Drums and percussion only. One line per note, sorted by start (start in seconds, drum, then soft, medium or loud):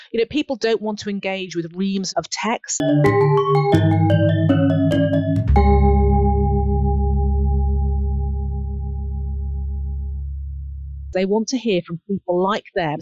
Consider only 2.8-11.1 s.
3.06 kendang high medium
3.06 kendang low medium
3.22 kendang slap soft
3.56 kendang slap soft
3.74 kendang slap soft
3.74 kendang high medium
3.74 kendang low medium
3.93 kendang slap soft
4.11 kendang low medium
4.50 kendang slap soft
4.92 kendang slap soft
4.92 kendang high medium
4.92 kendang low medium
5.14 kendang slap soft
5.36 kendang low medium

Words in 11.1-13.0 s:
They want to hear from people like them.